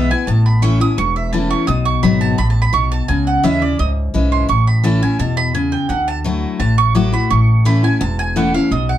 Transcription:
Already playing: upright bass B1, steel-string acoustic guitar B2 E3 G#3 B3, mandolin E5
0.11 steel-string acoustic guitar B3 E4, mandolin G#5
0.27 upright bass A1, steel-string acoustic guitar A2, mandolin A5
0.46 mandolin B5
0.62 steel-string acoustic guitar E3 A3 C#4 E4, mandolin C#6
0.80 steel-string acoustic guitar C#4 E4, mandolin D#6
0.97 upright bass E1, steel-string acoustic guitar E2, mandolin C#6
1.16 mandolin E5
1.33 steel-string acoustic guitar E3 A3 C#4 E4, mandolin A5
1.50 mandolin C#6
1.67 upright bass B1, steel-string acoustic guitar B2, mandolin D#6
1.85 mandolin C#6
2.03 upright bass G#1, steel-string acoustic guitar F#3 B3 D#4 F#4, mandolin B5
2.21 mandolin A5
2.38 upright bass A1, steel-string acoustic guitar A2, mandolin B5
2.50 mandolin A5
2.62 mandolin B5
2.73 upright bass B1, steel-string acoustic guitar B2, mandolin C#6
2.92 mandolin A5
3.08 upright bass C#2, steel-string acoustic guitar C#3, mandolin G#5
3.27 mandolin F#5
3.43 upright bass D#2, steel-string acoustic guitar E3 G#3 C#4 E4, mandolin E5
3.62 steel-string acoustic guitar C#4 E4, mandolin D5
3.79 upright bass C#2, steel-string acoustic guitar G#2, mandolin D#5
4.14 upright bass B1, steel-string acoustic guitar E3 G#3 C#4 E4
4.32 mandolin C6
4.49 upright bass A1, steel-string acoustic guitar A2, mandolin C#6
4.67 mandolin B5
4.84 steel-string acoustic guitar E3 A3 C#4 E4, mandolin A5
5.02 steel-string acoustic guitar C#4 E4, mandolin G#5
5.19 upright bass E2, steel-string acoustic guitar B2, mandolin A5
5.37 mandolin B5
5.54 steel-string acoustic guitar C#3, mandolin G#5
5.72 mandolin G5
5.89 upright bass D2, steel-string acoustic guitar D3, mandolin F#5
6.08 mandolin A5
6.24 steel-string acoustic guitar F#3 A3 E4 F#4
6.60 upright bass A1, steel-string acoustic guitar A2, mandolin A5
6.78 mandolin C#6
6.95 steel-string acoustic guitar F#3 A3 E4 F#4, mandolin D6
7.12 steel-string acoustic guitar E4 F#4, mandolin B5
7.30 upright bass A1, steel-string acoustic guitar A2, mandolin C#6
7.65 steel-string acoustic guitar E3 A3 C#4 E4, mandolin B5
7.83 steel-string acoustic guitar C#4 E4, mandolin G#5
8.01 upright bass E1, steel-string acoustic guitar E2, mandolin A5
8.19 mandolin G#5
8.36 steel-string acoustic guitar E3 A3 C#4 E4, mandolin F#5
8.54 steel-string acoustic guitar C#4 E4, mandolin F5
8.71 upright bass B1, steel-string acoustic guitar B2, mandolin D#5
8.89 mandolin F#5

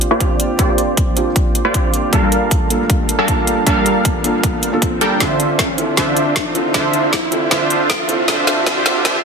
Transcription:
Already playing: felt piano C4 D4 F4 G4, riser
0.01 closed hi-hat
0.11 supersaw synth A#3 F4 G4 C5 D5
0.20 felt piano C4 D4 F4 G4, kick, closed hi-hat
0.40 closed hi-hat
0.57 supersaw synth A#3 F4 G4 C5 D5, felt piano C4 D4 F4 G4, kick, closed hi-hat
0.78 closed hi-hat
0.97 kick, closed hi-hat
1.16 felt piano C4 D4 F4 G4, closed hi-hat
1.36 kick, closed hi-hat
1.55 closed hi-hat
1.65 supersaw synth A#3 F4 G4 C5 D5
1.73 felt piano C4 D4 F4 G4, kick, closed hi-hat
1.94 closed hi-hat
2.11 supersaw synth G3 D4 A4 A#4 F5, felt piano A#3 D4 F4, kick, closed hi-hat
2.15 felt piano A5
2.32 closed hi-hat
2.51 kick, closed hi-hat
2.70 felt piano A#3 D4 F4 A4, closed hi-hat
2.90 kick, closed hi-hat
3.09 closed hi-hat
3.19 supersaw synth G3 D4 A4 A#4 F5
3.27 felt piano A#3 D4 F4 A5, kick, closed hi-hat
3.47 closed hi-hat
3.65 supersaw synth G3 D4 A4 A#4 F5, felt piano A#3 D4 F4, kick, closed hi-hat
3.69 felt piano A5
3.86 closed hi-hat
4.05 kick, closed hi-hat
4.23 felt piano A#3 D4 F4 A4, closed hi-hat
4.43 kick, closed hi-hat
4.63 closed hi-hat
4.72 felt piano A#3 D4 F4 A4
4.82 kick, closed hi-hat
5.00 supersaw synth G3 D4 A4 A#4 G5, felt piano A#3 D4 F4 A4, closed hi-hat
5.19 supersaw synth D3 D4 F4 C5 E5, felt piano C4 F4 E5, kick, snare, closed hi-hat
5.23 felt piano A4
5.40 closed hi-hat
5.59 kick, snare, closed hi-hat
5.77 felt piano C4 E4 F4 A4, closed hi-hat
5.95 supersaw synth D3 D4 F4 C5 E5, felt piano C4 F4 E5, kick, snare, closed hi-hat
5.99 felt piano A4
6.17 closed hi-hat
6.36 kick, snare, closed hi-hat
6.54 felt piano C4 E4 F4 A4, closed hi-hat
6.72 supersaw synth D3 D4 F4 C5 E5, felt piano C4 F4 A4 E5, kick, snare, closed hi-hat
6.93 closed hi-hat
7.13 kick, snare, closed hi-hat
7.31 felt piano C4 E4 F4 A4, closed hi-hat
7.49 supersaw synth D3 D4 F4 C5 E5, felt piano C4 F4 A4 E5, kick, snare, closed hi-hat
7.70 closed hi-hat
7.90 kick, snare, closed hi-hat
8.08 felt piano C4 E4 F4 A4, closed hi-hat
8.26 supersaw synth D3 D4 F4 C5 E5, felt piano C4 F4 E5, kick, snare, closed hi-hat
8.30 felt piano A4
8.47 snare, closed hi-hat
8.65 supersaw synth D3 D4 F4 C5 E5, felt piano C4 F4 E5, kick, snare, closed hi-hat
8.69 felt piano A4
8.86 snare, closed hi-hat
9.03 supersaw synth D3 D4 F4 C5 E5, felt piano C4 F4 A4 E5, kick, snare, closed hi-hat

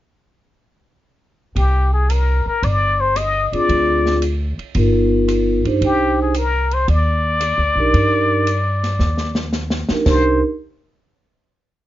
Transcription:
1.56 upright bass C2, muted trumpet G4, kick, ride
1.93 muted trumpet G#4
2.10 muted trumpet A#4, hi-hat pedal, ride
2.46 muted trumpet A#4, muted upright bass stroke
2.63 upright bass G1, muted trumpet D5, kick, ride
3.01 muted trumpet C5
3.16 muted trumpet D#5, cross-stick, hi-hat pedal, ride
3.52 vibraphone C4 D4 F4 G#4, muted trumpet D5, muted upright bass stroke, ride
3.69 upright bass D2, kick, ride
4.06 snare
4.22 hi-hat pedal, ride
4.58 muted upright bass stroke, ride
4.75 upright bass G1, vibraphone B3 D#4 F4 A#4, kick, ride
5.28 cross-stick, hi-hat pedal, ride
5.65 upright bass G2, vibraphone D4 D#4 G4 C5, ride
5.81 upright bass C2, kick, ride
5.85 muted trumpet G4
6.22 muted trumpet G#4
6.34 muted trumpet A#4, hi-hat pedal, ride
6.71 muted trumpet C5, ride
6.88 upright bass D#2, muted trumpet D5, kick, ride
7.40 cross-stick, hi-hat pedal, ride
7.58 upright bass D2
7.75 upright bass B1, vibraphone D4 D#4 G4 A#4
7.94 upright bass G2, kick, ride
8.47 hi-hat pedal, ride
8.84 snare, ride
8.99 upright bass D#2, snare
9.18 snare
9.35 snare
9.53 snare, hi-hat pedal
9.70 snare
9.89 vibraphone D4 D#4 G4 A#4, muted upright bass stroke, snare
10.06 upright bass C2, vibraphone D4 D#4 G4 A#4, muted trumpet C5, kick, snare, crash

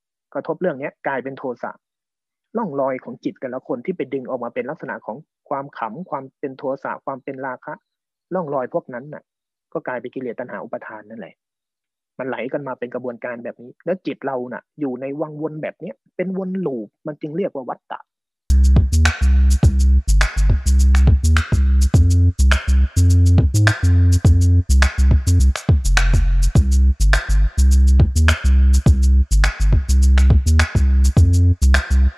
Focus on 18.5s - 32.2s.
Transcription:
Already playing: sub bass C2
18.65 shaker
18.76 kick
18.92 sub bass D#2, shaker
19.05 finger snap, shaker
19.21 sub bass C2, shaker
19.51 shaker
19.63 sub bass C2, kick, shaker
19.80 shaker
20.07 sub bass G1, shaker
20.21 finger snap, shaker
20.36 sub bass G1, shaker
20.50 kick
20.66 sub bass C2, shaker
20.80 shaker
20.95 finger snap, shaker
21.07 kick
21.23 sub bass D#2, shaker
21.37 finger snap, shaker
21.52 sub bass C2, kick, shaker
21.82 shaker
21.94 sub bass F2, kick, shaker
22.11 shaker
22.39 sub bass C2, shaker
22.51 finger snap, shaker
22.67 sub bass C2, shaker
22.96 sub bass F2, shaker
23.10 shaker
23.26 shaker
23.38 kick
23.54 sub bass G#2, shaker
23.67 finger snap, shaker
23.83 sub bass F2, shaker
24.13 shaker
24.25 sub bass F2, kick, shaker
24.42 shaker
24.69 sub bass C2, shaker
24.82 finger snap, shaker
24.98 sub bass C2, shaker
25.11 kick
25.27 sub bass F2, shaker
25.39 sub bass C2, shaker
25.56 finger snap, shaker
25.69 kick
25.85 sub bass F1, shaker
25.97 finger snap, shaker
26.14 kick, shaker
26.43 shaker
26.55 sub bass C2, kick, shaker
26.72 shaker
27.00 sub bass G1, shaker
27.13 finger snap, shaker
27.29 sub bass G1, shaker
27.57 sub bass C2, shaker
27.72 shaker
27.88 shaker
28.00 kick
28.16 sub bass D#2, shaker
28.28 finger snap, shaker
28.44 sub bass C2, shaker
28.74 shaker
28.86 sub bass C2, kick, shaker
29.03 shaker
29.31 sub bass G1, shaker
29.44 finger snap, shaker
29.60 sub bass G1, shaker
29.73 kick
29.89 sub bass C2, shaker
30.03 shaker
30.18 finger snap, shaker
30.30 kick
30.46 sub bass D#2, shaker
30.59 finger snap, shaker
30.75 sub bass C2, kick, shaker
31.05 shaker
31.17 sub bass F2, kick, shaker
31.34 shaker
31.62 sub bass C2, shaker
31.74 finger snap, shaker
31.90 sub bass C2, shaker

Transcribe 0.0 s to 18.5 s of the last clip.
กระทบเรื่องนี้กลายเป็นโทสะล่องรอยของจิตแต่ละคนที่ไปดึงออกมาเป็นลักษณะของความขำความเป็นโทสะความเป็นราคะล่องรอยพวกนั้นน่ะก็กลายเป็นกิเลสตัณหาอุปทานนั่นแหละมันไหลกันมาเป็นกระบวนการแบบนี้ แล้วจิตเราน่ะ อยู่ในวังวนแบบเนี้ย เป็นวนลูปมันจึงเรียกว่าวัฏฏะ